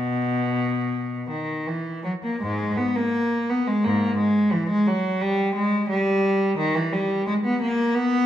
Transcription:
Already playing: B2
1.30 D#3
1.67 E3
2.04 F#3
2.24 A#3
2.41 G#2 G#3
2.77 B3
2.96 A#3
3.50 B3
3.67 G#3
3.84 G#2 A#3
4.17 G#3
4.53 E3
4.70 G#3
4.87 F#3
5.21 G3
5.55 G#3
5.89 G3
6.58 D#3
6.75 E3
6.93 G3
7.27 G#3
7.44 B3
7.62 A#3
7.95 B3

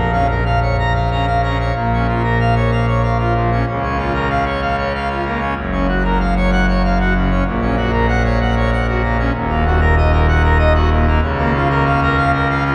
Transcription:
Already playing: A#1 A#2 A#4
0.13 C#4 F5
0.30 A#4
0.45 F5
0.62 C#5
0.79 A#5
0.95 F5
1.12 C#4 A#5
1.27 F5
1.43 C#4 A#5
1.61 C#5
1.75 A#1 A#2
1.93 C#4
2.09 F4
2.24 A#4
2.40 F5
2.56 C#5
2.72 F5
2.88 C#5
3.03 F5
3.20 F4
3.36 F3
3.52 C#4
3.68 C#2 C#3
3.83 C#4
3.99 F4
4.14 A#4
4.30 F5
4.46 C#5
4.62 F5
4.78 C#5
4.95 F5
5.11 F4
5.26 A#3
5.41 C#4
5.57 F#1 F#2
5.73 C#4
5.89 F#4
6.04 A#4
6.20 F5
6.36 C#5
6.52 F#5
6.69 C#5
6.85 F5
7.00 F#4
7.15 C#3
7.31 C#4
7.46 A#1 A#2
7.62 C#4
7.77 F#4
7.92 A#4
8.09 F#5
8.25 C#5
8.41 F#5
8.56 C#5
8.73 F#5
8.88 F#4
9.03 A#3
9.19 C#4
9.34 D#1 D#2
9.50 A#3
9.66 F#4
9.81 A#4
9.98 D#5
10.12 A#4
10.29 F#5
10.43 A#4
10.59 D#5
10.75 F#4
10.91 A#2
11.07 A#3
11.22 C#2 C#3
11.38 A#3
11.54 F4
11.70 A#4
11.86 F5
12.03 A#4
12.17 F5
12.33 A#4
12.50 F5
12.65 F4

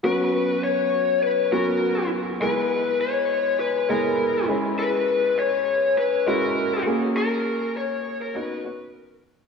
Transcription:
0.03 F#3 B3 C#4 F#4 B4
0.64 C#5
1.23 B4
1.52 F#3 B3 C#4 F#4 A#4
2.40 G#3 B3 E4 G#4 B4
3.01 C#5
3.60 B4
3.89 G#3 B3 E4 G#4 A#4
4.48 G#3 C#4 E4 G#4
4.79 B4
5.39 C#5
5.98 B4
6.26 G#3 C#4 E4 F#4 A#4
6.86 A#3 C#4 F#4 G#4
7.17 A#4
7.77 C#5
8.22 A#4
8.35 B3 C#4 D#4 F#4 B4
8.65 B3 C#4 D#4 F#4
8.94 A#4

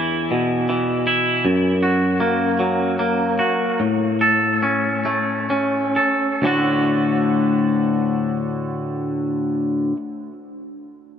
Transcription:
Already playing: E2 E3 E4
0.31 B2
0.69 E3
1.07 E4
1.45 F#2
1.83 F#4
2.20 A#3
2.59 F#3
2.99 A#3
3.39 F#4
3.80 A2
4.21 A4
4.63 C#4
5.05 A3
5.50 C#4
5.96 A4
6.42 D2 A2 D3 A3
6.46 F#4

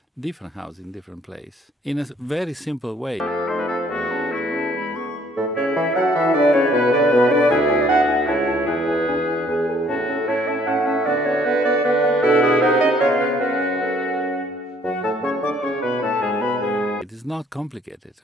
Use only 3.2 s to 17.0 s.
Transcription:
Already playing: F2
3.26 A3 C4 A4 F5
3.46 A3 D#4 C5 D#5
3.59 B4
3.67 C4 F4 A4 F5
3.88 E2 A3 E4 F#4 C#6
4.09 C#4 A4 A5
4.31 A3 E4 C#6
4.53 C#4 A4 A5
4.74 G#3 E4 B5
4.95 B3 G#4 C#6
5.37 A2 A3 A4
5.56 C#3 C#4 E4 C#5
5.75 E3 E4 E5
5.95 F#3 F#4 A4 F#5
6.15 E3 E4 E5
6.34 D3 D4 B4 D5
6.53 C#3 C#4 C#5
6.72 B2 B3 B4
6.92 D3 D4 D5
7.12 B2 B3 B4
7.31 D3 D4 D5
7.50 D2 E4 G#4 E5 G#5
7.69 E4 G#5
7.81 D5
7.89 D2 E4 F#4 F#5 G#5
8.08 E4 G#5
8.19 E5
8.27 C#2 E4 C#5 A5
8.47 E4 A5
8.66 E2 E4 G#4 B4 G#5
8.88 E4 G#5
9.08 E2 D4 G#5
9.28 E4 G#5
9.48 E2 G#4 G#5
9.68 A4 G#5
9.88 A2 C#4 F#4 A5
10.08 C#4 A4 A5
10.27 A2 C#4 E4 C#5 A5
10.48 C#4 E5 A5
10.66 A2 C#4 F#5 A5
10.86 C#4 E5 A5
11.05 D3 B3 F#4 D5 F#5
11.25 B3 C#5 F#5
11.45 D3 B3 B4 F#5
11.65 B3 D5 F#5
11.84 D3 B3 D4 B4 F#5
12.03 B3 F#5
12.22 B2 D4 E4 A4 F#5
12.43 G#4
12.61 C3 D#4 C5 F#5
12.81 C#4 D#5
13.00 C#3 B3 F4 C#5 F5
13.20 B4
13.40 F#2 C#4 F#4 B4 F#5
13.81 C#4 A4 F#5
14.83 F#2 F#3 F#4 F#5
15.03 A2 A3 A4 A5
15.23 C#3 C#4 C#5 C#6
15.43 D3 D4 D5 D6
15.62 C#3 C#4 C#5 C#6
15.82 B2 B3 B4 B5
16.02 A2 A3 A4 A5
16.21 G#2 G#3 G#4 G#5
16.41 B2 B3 B4 B5
16.61 G#2 G#3 G#4 G#5

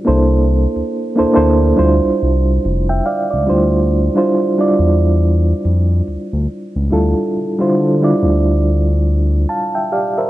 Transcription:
0.05 C2 A#3 D4 E4 A4 C5
0.76 D2
1.16 D2 A#3 D4 E4 A4 C5
1.33 A#3 D4 E4 A4 C5
1.37 D2
1.76 D2 G3 D4 E4 F4 C5
2.05 C2
2.23 C2
2.65 F1
2.89 E5 G5
3.06 D5 F5
3.31 C#2 D5
3.47 G3 D4 E4 F4 C5
3.51 D2
4.15 G3 D4 E4 F4 C5
4.58 G3 D4 E4 F4 D5
4.79 E2
5.65 F2
6.08 D2
6.33 D2
6.76 C#2
6.90 D2 G3 D4 E4 F4 A4
7.36 D3
7.58 D3 G3 D4 E4 F4 C5
8.01 G3 D4 E4 F4 D5
8.23 D2
9.49 F5 A5
9.75 E5 G5
9.92 G4 D5 F5
10.18 A#4 C5 E5

